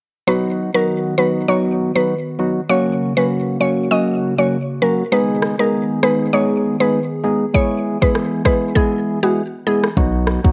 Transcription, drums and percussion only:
5.42 cross-stick
6.03 cross-stick
7.55 kick
8.02 kick
8.15 cross-stick
8.45 kick, cross-stick
8.76 kick
9.84 cross-stick
9.97 kick
10.27 cross-stick
10.44 kick

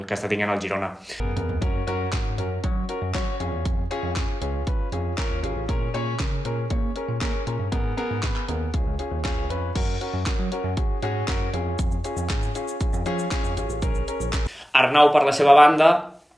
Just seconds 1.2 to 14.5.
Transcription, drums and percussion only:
1.37 closed hi-hat, mid tom
1.49 floor tom
1.62 kick, closed hi-hat
1.88 closed hi-hat
2.13 kick, snare, clap, closed hi-hat
2.38 closed hi-hat
2.64 kick, closed hi-hat
2.89 closed hi-hat
3.15 kick, snare, clap, closed hi-hat
3.40 closed hi-hat
3.65 kick, closed hi-hat
3.91 closed hi-hat
4.16 kick, snare, clap, closed hi-hat
4.42 closed hi-hat
4.67 kick, closed hi-hat
4.92 closed hi-hat
5.18 kick, snare, clap, closed hi-hat
5.44 closed hi-hat
5.69 kick, closed hi-hat
5.94 closed hi-hat
6.20 kick, snare, clap, closed hi-hat
6.45 closed hi-hat
6.70 kick, closed hi-hat
6.96 closed hi-hat
7.21 kick, snare, clap, closed hi-hat
7.47 closed hi-hat
7.72 kick, closed hi-hat
7.98 closed hi-hat
8.23 kick, snare, clap, closed hi-hat
8.36 clap
8.49 closed hi-hat
8.74 kick, closed hi-hat
8.99 closed hi-hat
9.25 kick, snare, clap, closed hi-hat
9.50 closed hi-hat
9.75 kick, closed hi-hat, crash
10.01 closed hi-hat
10.26 kick, snare, clap, closed hi-hat
10.52 closed hi-hat
10.77 kick, closed hi-hat
11.02 closed hi-hat
11.28 kick, snare, clap, closed hi-hat
11.54 closed hi-hat
11.79 kick, closed hi-hat, shaker
11.91 shaker
12.04 closed hi-hat, shaker
12.17 shaker
12.30 kick, snare, clap, closed hi-hat, shaker
12.43 shaker
12.55 closed hi-hat, shaker
12.68 shaker
12.81 kick, closed hi-hat, shaker
12.93 shaker
13.06 closed hi-hat, shaker
13.19 shaker
13.31 kick, snare, clap, closed hi-hat, shaker
13.44 shaker
13.57 closed hi-hat, shaker
13.70 shaker
13.82 kick, closed hi-hat, shaker
13.95 shaker
14.08 closed hi-hat, shaker
14.21 shaker
14.33 kick, snare, clap, closed hi-hat, shaker

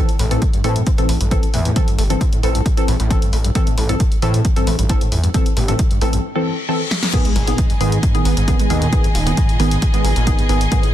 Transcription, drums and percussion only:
0.09 closed hi-hat
0.19 open hi-hat
0.31 closed hi-hat
0.42 kick, closed hi-hat
0.53 closed hi-hat
0.64 open hi-hat
0.76 closed hi-hat
0.87 kick, closed hi-hat
0.98 closed hi-hat
1.09 open hi-hat
1.21 closed hi-hat
1.31 kick, closed hi-hat
1.43 closed hi-hat
1.54 open hi-hat
1.65 closed hi-hat
1.76 kick, closed hi-hat
1.88 closed hi-hat
1.99 open hi-hat
2.10 closed hi-hat
2.21 kick, closed hi-hat
2.33 closed hi-hat
2.43 open hi-hat
2.55 closed hi-hat
2.66 kick, closed hi-hat
2.77 closed hi-hat
2.88 open hi-hat
3.00 closed hi-hat
3.10 kick, closed hi-hat
3.22 closed hi-hat
3.33 open hi-hat
3.44 closed hi-hat
3.55 kick, closed hi-hat
3.67 closed hi-hat
3.78 open hi-hat
3.89 closed hi-hat
4.00 kick, closed hi-hat
4.12 closed hi-hat
4.22 open hi-hat
4.34 closed hi-hat
4.45 kick, closed hi-hat
4.56 closed hi-hat
4.67 open hi-hat
4.79 closed hi-hat
4.89 kick, closed hi-hat
5.01 closed hi-hat
5.12 open hi-hat
5.24 closed hi-hat
5.34 kick, closed hi-hat
5.46 closed hi-hat
5.57 open hi-hat
5.68 closed hi-hat
5.79 kick, closed hi-hat
5.91 closed hi-hat
6.01 open hi-hat
6.13 closed hi-hat
6.91 snare
7.03 snare
7.13 kick, closed hi-hat, crash
7.25 closed hi-hat
7.36 open hi-hat
7.47 closed hi-hat
7.58 kick, closed hi-hat
7.70 closed hi-hat
7.81 open hi-hat
7.92 closed hi-hat
8.03 kick, closed hi-hat
8.15 closed hi-hat
8.25 open hi-hat
8.37 closed hi-hat
8.48 kick, closed hi-hat
8.59 closed hi-hat
8.70 open hi-hat
8.82 closed hi-hat
8.93 kick, closed hi-hat
9.04 closed hi-hat
9.15 open hi-hat
9.27 closed hi-hat
9.37 kick, closed hi-hat
9.49 closed hi-hat
9.60 open hi-hat
9.71 closed hi-hat
9.82 kick, closed hi-hat
9.94 closed hi-hat
10.05 open hi-hat
10.16 closed hi-hat
10.27 kick, closed hi-hat
10.39 closed hi-hat
10.49 open hi-hat
10.61 closed hi-hat
10.72 kick, closed hi-hat
10.83 closed hi-hat

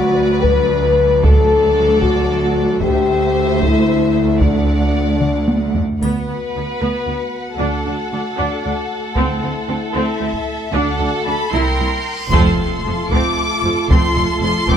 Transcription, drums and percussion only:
0.44 taiko
1.23 taiko
2.02 taiko
2.81 taiko
3.61 taiko
4.41 taiko
5.21 taiko mid
5.48 taiko high
5.75 taiko low
6.01 taiko, triangle
9.16 taiko
10.34 taiko
12.33 taiko
13.12 taiko
13.91 taiko
14.69 taiko

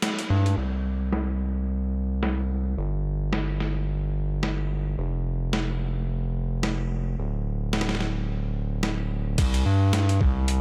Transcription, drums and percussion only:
0.02 snare, closed hi-hat
0.19 closed hi-hat
0.46 closed hi-hat
0.58 crash
1.12 snare
2.23 snare
3.33 snare
3.60 snare
4.43 snare
5.53 snare
6.63 snare
7.73 snare
7.81 snare
7.89 snare
7.95 snare
8.01 snare
8.83 snare
9.38 kick, closed hi-hat, crash
9.54 closed hi-hat
9.93 snare, closed hi-hat
10.09 closed hi-hat
10.21 kick
10.48 closed hi-hat

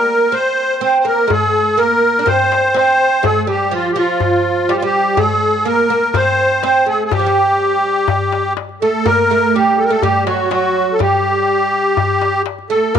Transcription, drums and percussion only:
1.30 darbuka dum
1.54 darbuka ka
1.79 darbuka ka
2.03 darbuka ka
2.27 darbuka dum
2.52 darbuka tek
2.64 darbuka ka
2.76 darbuka tek
3.24 darbuka dum
3.48 darbuka ka
3.72 darbuka ka
3.96 darbuka ka
4.20 darbuka dum
4.57 darbuka ka
4.69 darbuka tek
5.17 darbuka dum
5.42 darbuka ka
5.66 darbuka ka
5.90 darbuka ka
6.14 darbuka dum
6.51 darbuka ka
6.63 darbuka tek
7.12 darbuka dum
7.61 darbuka ka
7.73 darbuka ka
7.85 darbuka ka
8.08 darbuka dum
8.21 darbuka ka
8.32 darbuka tek
8.45 darbuka ka
8.57 darbuka tek
8.69 darbuka ka
9.06 darbuka dum
9.66 darbuka ka
9.78 darbuka ka
10.02 darbuka dum
10.27 darbuka tek
10.51 darbuka tek
10.63 darbuka ka
10.76 darbuka ka
10.89 darbuka ka
11.00 darbuka dum
11.25 darbuka ka
11.62 darbuka ka
11.73 darbuka ka
11.97 darbuka dum
12.22 darbuka tek
12.46 darbuka tek
12.59 darbuka ka
12.71 darbuka ka
12.83 darbuka ka
12.95 darbuka dum

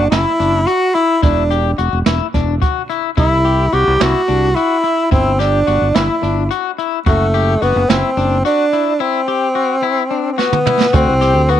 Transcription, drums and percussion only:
0.12 snare, closed hi-hat
0.40 closed hi-hat
0.68 closed hi-hat
0.95 closed hi-hat
1.23 kick, closed hi-hat
1.51 closed hi-hat
1.78 closed hi-hat
2.06 snare, closed hi-hat
2.34 kick, snare, closed hi-hat
2.62 kick, closed hi-hat
2.90 closed hi-hat
3.18 kick, closed hi-hat
3.46 closed hi-hat
3.73 closed hi-hat
4.01 snare, closed hi-hat
4.28 closed hi-hat
4.56 closed hi-hat
4.84 closed hi-hat
5.12 kick, closed hi-hat
5.40 snare, closed hi-hat
5.68 closed hi-hat
5.95 snare, closed hi-hat
6.23 closed hi-hat
6.51 closed hi-hat
6.79 closed hi-hat
7.06 kick, closed hi-hat
7.34 closed hi-hat
7.62 closed hi-hat
7.90 snare, closed hi-hat
8.17 closed hi-hat
8.45 closed hi-hat
8.73 closed hi-hat
10.39 snare
10.53 mid tom
10.67 mid tom
10.81 snare
10.94 kick, closed hi-hat
11.22 snare, closed hi-hat
11.50 closed hi-hat

